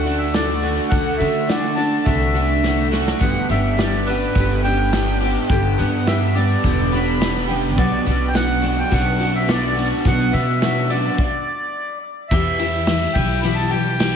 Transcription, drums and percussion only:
0.05 closed hi-hat medium
0.34 snare loud
0.34 closed hi-hat medium
0.63 closed hi-hat medium
0.92 kick loud
0.92 closed hi-hat medium
1.20 closed hi-hat medium
1.49 snare loud
1.49 closed hi-hat medium
1.78 closed hi-hat medium
2.06 kick medium
2.06 closed hi-hat medium
2.35 closed hi-hat medium
2.64 snare medium
2.93 snare medium
3.08 snare medium
3.21 kick loud
3.21 closed hi-hat loud
3.21 splash medium
3.49 closed hi-hat medium
3.78 snare loud
3.78 closed hi-hat medium
4.07 closed hi-hat medium
4.35 kick medium
4.35 closed hi-hat loud
4.64 closed hi-hat medium
4.92 snare loud
4.92 closed hi-hat loud
5.21 closed hi-hat medium
5.49 kick loud
5.49 closed hi-hat medium
5.78 closed hi-hat medium
6.07 snare loud
6.07 closed hi-hat medium
6.36 closed hi-hat medium
6.64 kick medium
6.64 closed hi-hat medium
6.92 closed hi-hat medium
7.21 snare loud
7.21 closed hi-hat medium
7.49 closed hi-hat medium
7.78 kick loud
7.78 closed hi-hat medium
8.06 closed hi-hat medium
8.35 snare loud
8.35 closed hi-hat medium
8.64 closed hi-hat medium
8.92 kick medium
8.92 closed hi-hat loud
9.21 closed hi-hat medium
9.48 snare loud
9.48 closed hi-hat loud
9.77 closed hi-hat medium
10.05 kick loud
10.05 closed hi-hat medium
10.33 closed hi-hat medium
10.62 snare loud
10.62 closed hi-hat medium
10.90 closed hi-hat medium
11.18 kick loud
11.18 crash loud
12.31 kick loud
12.31 crash loud
12.59 ride medium
12.87 snare loud
12.87 ride loud
13.15 kick loud
13.15 ride medium
13.43 ride loud
13.72 ride medium
14.00 snare loud
14.00 ride loud

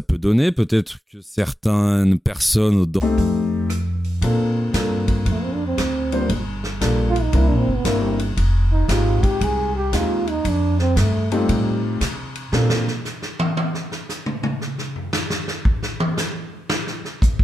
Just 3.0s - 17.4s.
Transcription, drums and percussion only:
3.01 open hi-hat soft
3.18 kick soft
3.18 open hi-hat soft
3.70 cross-stick medium
3.70 closed hi-hat soft
4.04 open hi-hat soft
4.22 kick soft
4.22 ride medium
4.74 kick soft
4.74 snare medium
4.74 hi-hat pedal medium
4.74 ride medium
5.08 kick medium
5.08 ride medium
5.26 kick soft
5.26 ride medium
5.78 kick soft
5.78 snare medium
5.78 hi-hat pedal medium
5.78 ride medium
6.12 ride soft
6.29 kick soft
6.29 ride medium
6.64 snare soft
6.81 kick soft
6.81 snare medium
6.81 hi-hat pedal medium
6.81 ride medium
7.16 ride soft
7.33 kick soft
7.33 ride medium
7.85 kick soft
7.85 snare medium
7.85 hi-hat pedal soft
7.85 ride medium
8.19 ride soft
8.37 kick soft
8.37 ride medium
8.89 kick soft
8.89 snare medium
8.89 hi-hat pedal medium
8.89 ride medium
9.23 kick medium
9.23 ride soft
9.41 kick soft
9.41 ride medium
9.93 kick soft
9.93 snare medium
9.93 hi-hat pedal medium
9.93 ride medium
10.27 ride soft
10.45 kick soft
10.45 ride medium
10.79 snare soft
10.97 kick soft
10.97 snare medium
10.97 hi-hat pedal medium
10.97 ride medium
11.32 ride medium
11.49 kick soft
11.49 ride medium
12.01 kick soft
12.01 snare medium
12.01 hi-hat pedal medium
12.01 ride medium
12.35 ride soft
12.53 snare loud
12.70 snare loud
12.88 snare soft
13.05 snare soft
13.05 hi-hat pedal medium
13.22 snare soft
13.39 high tom loud
13.57 high tom loud
13.74 snare soft
13.92 snare soft
14.09 snare medium
14.09 hi-hat pedal medium
14.26 mid tom loud
14.43 mid tom loud
14.61 snare soft
14.78 snare soft
14.96 floor tom medium
15.13 snare loud
15.13 hi-hat pedal medium
15.30 snare medium
15.48 snare medium
15.65 kick medium
15.83 snare medium
16.00 high tom loud
16.18 snare medium
16.18 hi-hat pedal medium
16.70 snare loud
16.87 snare soft
17.05 snare soft
17.22 kick medium
17.22 hi-hat pedal medium
17.39 kick medium

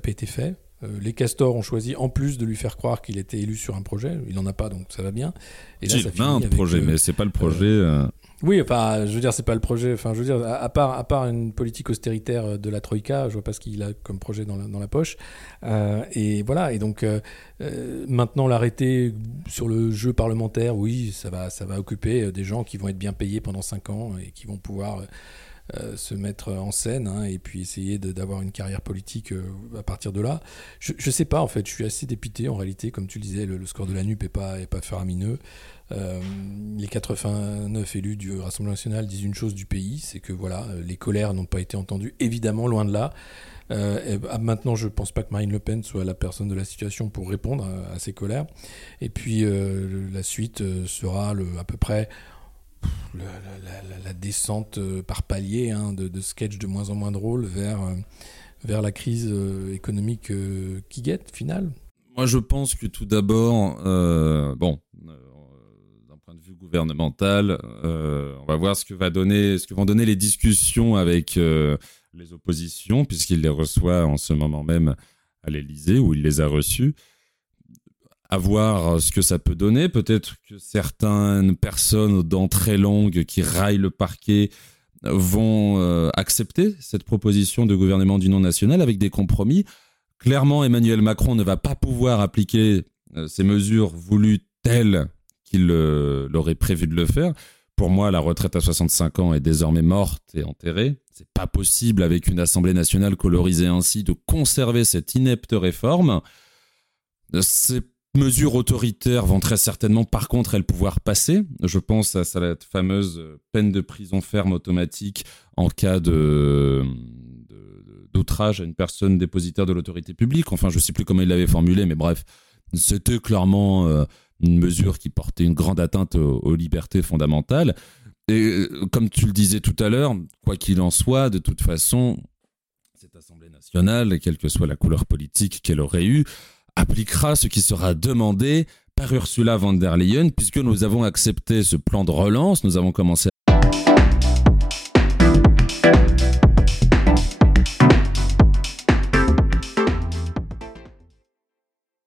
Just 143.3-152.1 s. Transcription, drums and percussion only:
143.48 kick loud
143.62 finger snap medium
143.62 closed hi-hat medium
143.72 open hi-hat loud
143.87 finger snap medium
143.87 closed hi-hat medium
143.97 kick loud
143.97 snare loud
144.12 closed hi-hat soft
144.22 open hi-hat medium
144.36 closed hi-hat medium
144.46 kick loud
144.61 closed hi-hat soft
144.71 open hi-hat loud
144.85 closed hi-hat medium
144.95 kick loud
144.95 snare loud
145.10 closed hi-hat medium
145.20 open hi-hat medium
145.35 closed hi-hat medium
145.45 kick loud
145.59 finger snap medium
145.59 closed hi-hat medium
145.69 open hi-hat loud
145.84 finger snap medium
145.84 closed hi-hat medium
145.94 kick loud
145.94 snare loud
146.08 closed hi-hat soft
146.18 open hi-hat loud
146.33 closed hi-hat medium
146.43 kick loud
146.57 kick medium
146.57 closed hi-hat soft
146.68 open hi-hat loud
146.82 closed hi-hat medium
146.92 kick loud
146.92 snare loud
147.07 closed hi-hat medium
147.17 open hi-hat loud
147.31 closed hi-hat medium
147.41 kick loud
147.56 finger snap medium
147.56 closed hi-hat medium
147.66 open hi-hat loud
147.80 finger snap medium
147.80 closed hi-hat medium
147.90 kick loud
147.90 snare loud
148.05 closed hi-hat soft
148.15 open hi-hat loud
148.30 closed hi-hat medium
148.40 kick loud
148.54 closed hi-hat soft
148.64 open hi-hat loud
148.79 closed hi-hat medium
148.89 kick loud
148.89 snare loud
149.03 closed hi-hat medium
149.13 open hi-hat loud
149.28 closed hi-hat medium
149.38 kick loud
149.53 finger snap medium
149.53 closed hi-hat medium
149.63 open hi-hat loud
149.77 finger snap medium
149.77 closed hi-hat medium
149.87 kick loud
149.87 snare loud
150.02 closed hi-hat soft
150.12 open hi-hat medium
150.26 closed hi-hat medium
150.36 kick loud
150.51 kick medium
150.51 closed hi-hat soft
150.61 open hi-hat loud
150.76 closed hi-hat medium
150.85 kick loud
150.85 snare loud
151.00 closed hi-hat medium
151.10 open hi-hat loud
151.25 closed hi-hat medium

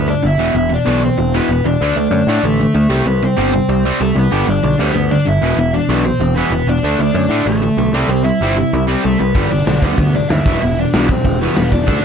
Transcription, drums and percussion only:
9.35 kick loud
9.35 open hi-hat medium
9.67 snare loud
9.67 open hi-hat medium
9.82 kick medium
9.98 kick loud
9.98 open hi-hat medium
10.30 snare loud
10.30 open hi-hat medium
10.46 kick loud
10.63 open hi-hat soft
10.93 snare loud
10.93 open hi-hat medium
11.09 kick medium
11.24 kick loud
11.24 open hi-hat medium
11.56 snare loud
11.56 open hi-hat medium
11.72 kick medium
11.88 kick medium
11.88 open hi-hat medium

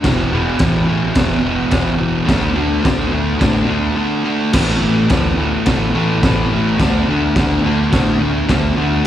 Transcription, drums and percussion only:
0.04 kick loud
0.04 snare loud
0.04 crash medium
0.59 kick loud
0.59 snare loud
0.59 crash medium
1.15 kick loud
1.15 snare loud
1.15 crash medium
1.71 kick loud
1.71 snare loud
1.71 crash medium
2.29 kick loud
2.29 snare loud
2.29 crash medium
2.85 kick loud
2.85 snare loud
2.85 crash medium
3.41 kick loud
3.41 snare loud
3.41 crash medium
4.53 kick loud
4.53 snare loud
4.53 crash loud
4.53 crash medium
5.10 kick loud
5.10 snare loud
5.10 crash medium
5.66 kick loud
5.66 snare loud
5.66 crash medium
6.23 kick loud
6.23 snare loud
6.23 crash medium
6.80 kick loud
6.80 snare loud
6.80 crash medium
7.36 kick loud
7.36 snare loud
7.36 crash medium
7.92 kick loud
7.92 snare loud
7.92 crash medium
8.49 kick loud
8.49 snare loud
8.49 crash medium

